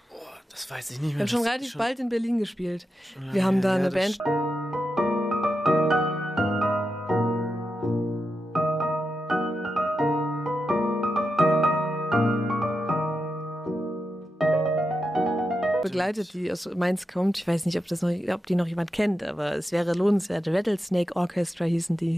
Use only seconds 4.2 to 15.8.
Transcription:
<<
  \new Staff \with { instrumentName = "Grand piano" } { \time 6/8 \key ees \minor \tempo 4. = 83 <bes' f'' bes''>4 <ces'' ces'''>8 <d'' bes'' d'''>8. ees'''16 <d'' d'''>8 | <ees'' ees'''>8 <ges'' ees''' ges'''>4 <f'' f'''>8 <ees'' ces''' ees'''>4 | <bes' ges'' bes''>4. r4. | <ees'' ees'''>8 <ees'' bes'' ees'''>4 <ges'' ees''' ges'''>8. f'''16 <ees'' ees'''>8 |
<bes' f'' bes''>4 <ces'' ces'''>8 <d'' bes'' d'''>8. ees'''16 <d'' d'''>8 | <ees'' ees'''>8 <ees'' bes'' ees'''>4 <f'' d''' f'''>8. des'''16 <d'' d'''>8 | <ees'' bes'' ees'''>4. r4. | ees''16 des''16 ees''16 f''16 ges''16 aes''16 ges''16 aes''16 ges''16 f''16 ees''16 ces''16 | }
  \new Staff \with { instrumentName = "Grand piano" } { \time 6/8 \key ees \minor d4. <aes bes f'>4. | <ees ges bes ees'>4. <aes, aes ces' ees'>4. | <bes, ges bes ees'>4. <bes, f bes d'>4. | ees4. <ges bes ees'>4. |
d4. <aes bes f'>4. | <ees ges bes ees'>4. <bes, aes bes d'>4. | ees4. <ges bes ees'>4. | ees4. <ges bes ees'>4. | }
>>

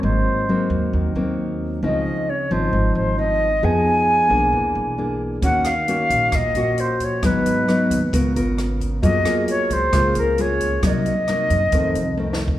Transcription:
<<
  \new Staff \with { instrumentName = "Flute" } { \time 4/4 \key aes \mixolydian \tempo 4 = 133 c''2 r2 | ees''4 des''8 c''4 c''8 ees''4 | aes''2.~ aes''8 r8 | ges''8 f''4. ees''4 c''8 des''8 |
ces''2 r2 | ees''4 des''8 c''4 bes'8 des''4 | ees''2.~ ees''8 r8 | }
  \new Staff \with { instrumentName = "Nylon-string guitar" } { \time 4/4 \key aes \mixolydian << { <ges bes c'>4 <ges bes c'>4. <ges bes c'>4. | <f c' ees'>4 r8 <f c' ees'>4. <f c' ees'>8 r8 | <ces' ees' aes'>4. <bes d' aes'>4. <ais d' gis'>4 | <bes des' ges'>8 r8 <bes des' ges'>4 r8 <bes des' ges'>4. |
<ges ces' ees'>4 <ges ces' ees'>8 r8 <ces' f' bes'>8 <ces' f' bes'>4. | <bes f' aes'>8 <bes f' aes'>4. <bes f' aes'>4 <bes f' aes'>4 | <ges bes ees'>8 r8 <ges bes ees'>8 r8 <ees a c'>8 r8 <ees a c'>4 | } \\ { aes,2 ees2 | des2 aes,2 | f2 e2 | ees2 bes,2 |
aes,2 des2 | ges2 des2 | c2 f,2 | } >> }
  \new Staff \with { instrumentName = "Upright bass" } { \clef bass \time 4/4 \key aes \mixolydian aes,,8 r4 ees,8 ees,8 ees,4. | des,8 r4 aes,,8 aes,,8 aes,,4. | f,8 r4 ces,8 e,8 b,,4. | ees,8 r4 bes,,8 bes,,8 bes,,4. |
aes,,8 r4 ees,8 des,8 aes,,4. | ges,8 r4 des,8 des,8 des,4. | c,8 r4 ges,8 f,8 c,4. | }
  \new DrumStaff \with { instrumentName = "Drums" } \drummode { \time 4/4 r4 r4 r4 r4 | r4 r4 r4 r4 | r4 r4 r4 r4 | <hh bd>8 <hh ss>8 hh8 <hh bd>8 <hh bd ss>8 hh8 hh8 <hh bd>8 |
<hh bd ss>8 hh8 <hh ss>8 <hh bd>8 <hh bd>8 hh8 <hh ss>8 <hh bd>8 | <hh bd>8 <hh ss>8 hh8 <hh bd>8 <hh bd ss>8 hh8 hh8 <hh bd>8 | <hh bd ss>8 hh8 <hh ss>8 <hh bd>8 <hh bd>8 hh8 \tuplet 3/2 { tommh8 sn8 bd8 } | }
>>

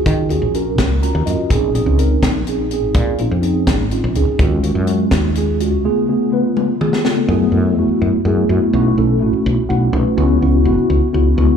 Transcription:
<<
  \new Staff \with { instrumentName = "Tine electric piano" } { \time 6/8 \key ees \dorian \tempo 4. = 83 <des' f' ges' aes'>8 <des' f' ges' aes'>8 <des' f' ges' bes'>4 <des' f' ges' bes' bes''>8 <des' f' ges' bes' ees''>8 | <c' des' ees' aes'>8 <c' des' ees' aes'>8 <c' des' ees' bes'>4 <c' des' ees' aes'>8 <c' des' ees' aes'>8~ | <c' des' ees' aes'>8 <c' des' ees' f'>8 <c' des' ees' aes'>4 <c' des' ees' f'>8 <c' des' ees' aes'>8 | <aes des' f' ges'>8 <aes des' f' ges'>8 <aes des' f' ges'>4 <aes des' f' aes'>8 <aes des' f' ges'>8 |
<des a ces' f' aes'>8 <des a ces' f' aes'>8 <des a ces' f' ces''>4 <des a ces' f' aes'>8 <des a ces' f' a'>8 | \key fis \minor <a b e' gis'>8 <a b e' a'>8 <a b e' fis'>4 <a b e' gis'>8 <a b e' fis'>8 | <a cis' e' fis'>8 <a cis' e' a'>8 <a cis' e' fis'>4 <a cis' e' fis' fis''>8 <a cis' e' fis' b'>8 | <b cis' e' fis'>8 <b cis' e' fis'>8 <b cis' e' fis'>4 <b cis' e' fis'>8 <b cis' e' fis'>8 | }
  \new Staff \with { instrumentName = "Fretless electric bass" } { \clef bass \time 6/8 \key ees \dorian ees8 ees,16 bes,,8. des,8. ees,16 ges,16 r16 | bes,,8 bes,,16 des,8. bes,,4~ bes,,16 aes,,16 | bes,8 bes,,16 f,8. aes,,8. bes,,16 des,16 r16 | ees,8 ees,16 ges,8. ees,4~ ees,16 des,16 |
r2. | \key fis \minor fis,8 fis,8 e,16 r16 fis,16 r16 fis,8 fis,16 r16 | b,,8 b,,8 a,,16 r16 b,,16 r16 b,,8 b,,16 r16 | cis,8 cis,8 fis,,16 r16 cis,16 r16 cis,8 cis,16 r16 | }
  \new DrumStaff \with { instrumentName = "Drums" } \drummode { \time 6/8 <hh bd>8 hh8 hh8 <hh bd sn>8 hh8 hh8 | <hh bd>8 hh8 hh8 <hh bd sn>8 hh8 hh8 | <hh bd>8 hh8 hh8 <hh bd sn>8 hh8 hh8 | <hh bd>8 hh8 hh8 <hh bd sn>8 hh8 hh8 |
r4. tommh8 toml16 sn16 sn8 | r4. r4. | r4. r4. | r4. r4. | }
>>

